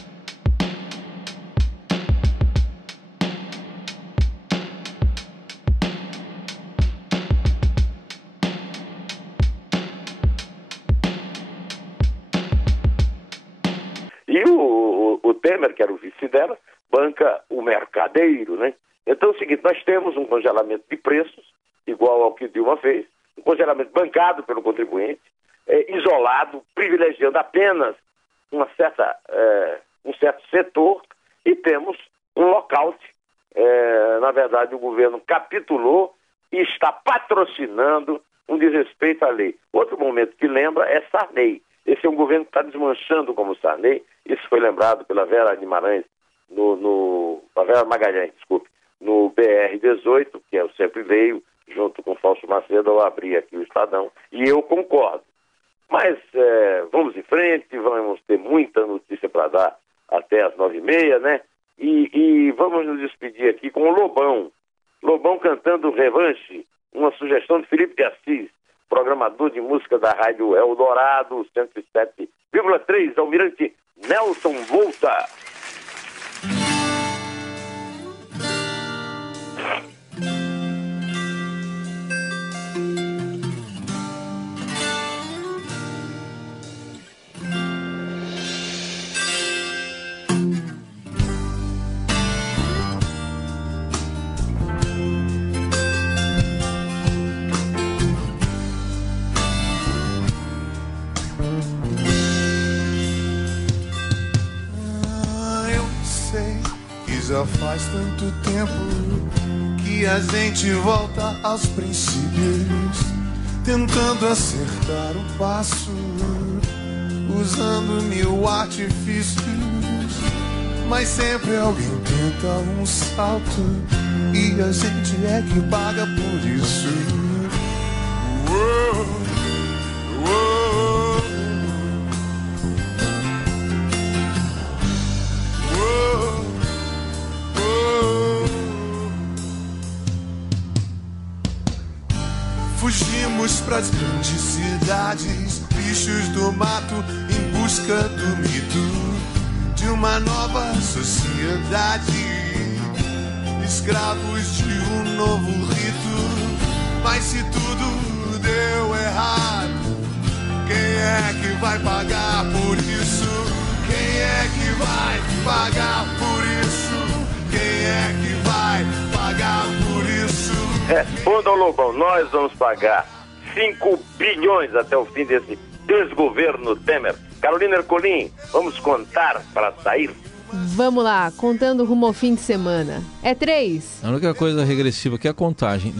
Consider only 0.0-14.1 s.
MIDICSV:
0, 0, Header, 1, 2, 480
1, 0, Start_track
1, 0, Tempo, 652174
1, 1880, Time_signature, 4, 2, 24, 8
1, 10372, End_track
2, 0, Start_track
2, 0, Title_t, "Drums"
2, 204, Note_on_c, 9, 42, 82
2, 278, Note_off_c, 9, 42, 0
2, 337, Note_on_c, 9, 36, 95
2, 411, Note_off_c, 9, 36, 0
2, 443, Note_on_c, 9, 38, 123
2, 444, Note_on_c, 9, 42, 104
2, 516, Note_off_c, 9, 38, 0
2, 518, Note_off_c, 9, 42, 0
2, 673, Note_on_c, 9, 42, 75
2, 746, Note_off_c, 9, 42, 0
2, 933, Note_on_c, 9, 42, 92
2, 1007, Note_off_c, 9, 42, 0
2, 1156, Note_on_c, 9, 36, 106
2, 1178, Note_on_c, 9, 42, 76
2, 1230, Note_off_c, 9, 36, 0
2, 1251, Note_off_c, 9, 42, 0
2, 1396, Note_on_c, 9, 42, 88
2, 1405, Note_on_c, 9, 38, 119
2, 1470, Note_off_c, 9, 42, 0
2, 1478, Note_off_c, 9, 38, 0
2, 1538, Note_on_c, 9, 36, 97
2, 1612, Note_off_c, 9, 36, 0
2, 1645, Note_on_c, 9, 36, 94
2, 1653, Note_on_c, 9, 42, 83
2, 1719, Note_off_c, 9, 36, 0
2, 1727, Note_off_c, 9, 42, 0
2, 1775, Note_on_c, 9, 36, 89
2, 1848, Note_off_c, 9, 36, 0
2, 1882, Note_on_c, 9, 36, 112
2, 1885, Note_on_c, 9, 42, 99
2, 1955, Note_off_c, 9, 36, 0
2, 1959, Note_off_c, 9, 42, 0
2, 2126, Note_on_c, 9, 42, 79
2, 2199, Note_off_c, 9, 42, 0
2, 2363, Note_on_c, 9, 38, 121
2, 2365, Note_on_c, 9, 42, 99
2, 2437, Note_off_c, 9, 38, 0
2, 2438, Note_off_c, 9, 42, 0
2, 2594, Note_on_c, 9, 42, 72
2, 2667, Note_off_c, 9, 42, 0
2, 2853, Note_on_c, 9, 42, 94
2, 2926, Note_off_c, 9, 42, 0
2, 3076, Note_on_c, 9, 36, 102
2, 3098, Note_on_c, 9, 42, 78
2, 3150, Note_off_c, 9, 36, 0
2, 3172, Note_off_c, 9, 42, 0
2, 3316, Note_on_c, 9, 42, 89
2, 3324, Note_on_c, 9, 38, 119
2, 3390, Note_off_c, 9, 42, 0
2, 3398, Note_off_c, 9, 38, 0
2, 3573, Note_on_c, 9, 42, 83
2, 3647, Note_off_c, 9, 42, 0
2, 3694, Note_on_c, 9, 36, 92
2, 3768, Note_off_c, 9, 36, 0
2, 3805, Note_on_c, 9, 42, 97
2, 3879, Note_off_c, 9, 42, 0
2, 4045, Note_on_c, 9, 42, 82
2, 4118, Note_off_c, 9, 42, 0
2, 4177, Note_on_c, 9, 36, 95
2, 4251, Note_off_c, 9, 36, 0
2, 4283, Note_on_c, 9, 38, 120
2, 4284, Note_on_c, 9, 42, 102
2, 4356, Note_off_c, 9, 38, 0
2, 4358, Note_off_c, 9, 42, 0
2, 4512, Note_on_c, 9, 42, 73
2, 4586, Note_off_c, 9, 42, 0
2, 4772, Note_on_c, 9, 42, 91
2, 4845, Note_off_c, 9, 42, 0
2, 4995, Note_on_c, 9, 36, 105
2, 5003, Note_on_c, 9, 38, 41
2, 5016, Note_on_c, 9, 42, 77
2, 5069, Note_off_c, 9, 36, 0
2, 5077, Note_off_c, 9, 38, 0
2, 5089, Note_off_c, 9, 42, 0
2, 5234, Note_on_c, 9, 42, 91
2, 5243, Note_on_c, 9, 38, 115
2, 5308, Note_off_c, 9, 42, 0
2, 5316, Note_off_c, 9, 38, 0
2, 5377, Note_on_c, 9, 36, 100
2, 5450, Note_off_c, 9, 36, 0
2, 5484, Note_on_c, 9, 36, 94
2, 5491, Note_on_c, 9, 42, 82
2, 5558, Note_off_c, 9, 36, 0
2, 5565, Note_off_c, 9, 42, 0
2, 5613, Note_on_c, 9, 36, 88
2, 5615, Note_on_c, 9, 42, 61
2, 5687, Note_off_c, 9, 36, 0
2, 5689, Note_off_c, 9, 42, 0
2, 5721, Note_on_c, 9, 36, 111
2, 5724, Note_on_c, 9, 42, 97
2, 5794, Note_off_c, 9, 36, 0
2, 5797, Note_off_c, 9, 42, 0
2, 5964, Note_on_c, 9, 42, 78
2, 6038, Note_off_c, 9, 42, 0
2, 6203, Note_on_c, 9, 38, 119
2, 6204, Note_on_c, 9, 42, 102
2, 6276, Note_off_c, 9, 38, 0
2, 6278, Note_off_c, 9, 42, 0
2, 6433, Note_on_c, 9, 42, 73
2, 6506, Note_off_c, 9, 42, 0
2, 6693, Note_on_c, 9, 42, 91
2, 6766, Note_off_c, 9, 42, 0
2, 6915, Note_on_c, 9, 36, 106
2, 6937, Note_on_c, 9, 42, 79
2, 6989, Note_off_c, 9, 36, 0
2, 7010, Note_off_c, 9, 42, 0
2, 7155, Note_on_c, 9, 42, 93
2, 7163, Note_on_c, 9, 38, 118
2, 7229, Note_off_c, 9, 42, 0
2, 7237, Note_off_c, 9, 38, 0
2, 7412, Note_on_c, 9, 42, 83
2, 7485, Note_off_c, 9, 42, 0
2, 7533, Note_on_c, 9, 36, 90
2, 7607, Note_off_c, 9, 36, 0
2, 7644, Note_on_c, 9, 42, 99
2, 7717, Note_off_c, 9, 42, 0
2, 7884, Note_on_c, 9, 42, 81
2, 7957, Note_off_c, 9, 42, 0
2, 8017, Note_on_c, 9, 36, 96
2, 8090, Note_off_c, 9, 36, 0
2, 8123, Note_on_c, 9, 38, 121
2, 8124, Note_on_c, 9, 42, 99
2, 8196, Note_off_c, 9, 38, 0
2, 8198, Note_off_c, 9, 42, 0
2, 8352, Note_on_c, 9, 42, 74
2, 8426, Note_off_c, 9, 42, 0
2, 8612, Note_on_c, 9, 42, 94
2, 8686, Note_off_c, 9, 42, 0
2, 8835, Note_on_c, 9, 36, 107
2, 8857, Note_on_c, 9, 42, 79
2, 8909, Note_off_c, 9, 36, 0
2, 8930, Note_off_c, 9, 42, 0
2, 9076, Note_on_c, 9, 42, 91
2, 9084, Note_on_c, 9, 38, 122
2, 9149, Note_off_c, 9, 42, 0
2, 9158, Note_off_c, 9, 38, 0
2, 9217, Note_on_c, 9, 36, 102
2, 9291, Note_off_c, 9, 36, 0
2, 9325, Note_on_c, 9, 36, 89
2, 9332, Note_on_c, 9, 42, 82
2, 9398, Note_off_c, 9, 36, 0
2, 9406, Note_off_c, 9, 42, 0
2, 9453, Note_on_c, 9, 36, 88
2, 9527, Note_off_c, 9, 36, 0
2, 9561, Note_on_c, 9, 36, 107
2, 9565, Note_on_c, 9, 42, 97
2, 9634, Note_off_c, 9, 36, 0
2, 9638, Note_off_c, 9, 42, 0
2, 9805, Note_on_c, 9, 42, 81
2, 9878, Note_off_c, 9, 42, 0
2, 10043, Note_on_c, 9, 38, 121
2, 10044, Note_on_c, 9, 42, 103
2, 10116, Note_off_c, 9, 38, 0
2, 10118, Note_off_c, 9, 42, 0
2, 10272, Note_on_c, 9, 42, 76
2, 10346, Note_off_c, 9, 42, 0
2, 10372, End_track
0, 0, End_of_file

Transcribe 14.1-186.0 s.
e o, o, o Temer, que era o vice dela, banca o mercadeiro, né? Então é o seguinte, nós temos um congelamento de preços, igual ao que Dilma fez, um congelamento bancado pelo contribuinte, é, isolado, privilegiando apenas uma certa, é, um certo setor, e temos um lockout. É, na verdade, o governo capitulou e está patrocinando um desrespeito à lei. Outro momento que lembra é Sarney. Esse é um governo que está desmanchando como Sarney. Isso foi lembrado pela Vera Guimarães, no, no, a Vera Magalhães, desculpe, no BR-18, que é o Sempre Veio, junto com o Fausto Macedo, ao abrir aqui o Estadão. E eu concordo. Mas é, vamos em frente, vamos ter muita notícia para dar até as nove e meia, né? E, e, vamos nos despedir aqui com o Lobão. Lobão cantando Revanche, uma sugestão de Felipe de Assis programador de música da Rádio Eldorado, 107,3, Almirante Nelson Volta. Tanto tempo que a gente volta aos princípios, tentando acertar o passo, usando mil artifícios. Mas sempre alguém tenta um salto e a gente é que paga por isso. Uou. Pras grandes cidades, bichos do mato em busca do mito de uma nova sociedade. Escravos de um novo rito, mas se tudo deu errado, quem é que vai pagar por isso? Quem é que vai pagar por isso? Quem é que vai pagar por isso? Responda ao Lobão, nós vamos pagar 5 bilhões até o fim desse desgoverno Temer. Carolina Ercolim, vamos contar para sair? Vamos lá, contando rumo ao fim de semana. É três. A única coisa regressiva aqui é a contagem.